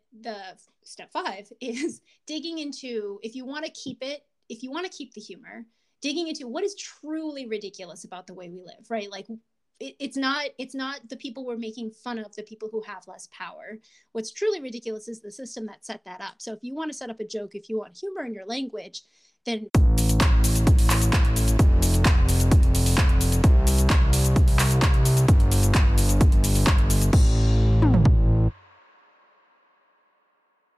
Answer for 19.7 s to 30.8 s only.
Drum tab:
CC |----------------|----------------|----------------|----------------|
HH |x-oxx-oxxooxxxox|x-oxx-oxxxooxxox|x-oxx-oxxooxxxox|xxoxx-oxxxooxxox|
SH |x-xxx-xxx-xxx-xx|x-xxx-xxx-xxx-xx|x-xxx-xxx-xxx-xx|x-xxx-xxx-xxx-xx|
CP |----x-----x-x---|----x-------x---|----x-----x-x---|----x-------x---|
T2 |----------------|----------------|----------------|----------------|
FT |----------------|----------------|----------------|----------------|
BD |o---o---o---o---|o---o---o---o---|o---o---o---o---|o---o---o---o---|

CC |x---------------|----------------|
HH |----------------|----------------|
SH |----------------|----------------|
CP |----------------|----------------|
T2 |------o---------|----------------|
FT |-------o--------|----------------|
BD |o-------o-------|----------------|